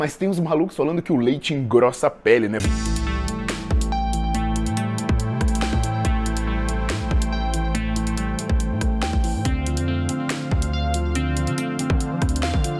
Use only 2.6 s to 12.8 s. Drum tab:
CC |x-----------------------------------------------|------------------------------------------------|------------------------------------------------|------------------------------------------------|
HH |x-----x--x--------x-----x--------x--------x-----|x-----x--x--x-----x-----x-----x-x-x-------x-----|x-----x--x--------x-----x--------x--------x-----|x-----x--x--x-----x-----x-----x-----------o-----|
SD |------------------------o-----------------------|------------------------------r-----o-----------|------------------------o-----------------------|------------------------------r-----o-----------|
BD |o-----------------------------o-----------------|---------------------o--------o--------o--------|o-----------------------------o-----------------|---------------------o--------o--------o--------|

CC |------------------------------------------------|------------------------------------------------|
HH |x-----x--x--------x-----x--------x--------x-----|x-----x--x--x-----x-----x-----x-x-x-------x-----|
SD |------------------------o-----------------------|------------------------------r-----o-----------|
BD |o-----------------------------o-----------------|---------------------o--------o--------o--------|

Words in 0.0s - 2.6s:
mas tem uns malucos falando que o leite engrossa a pele, né?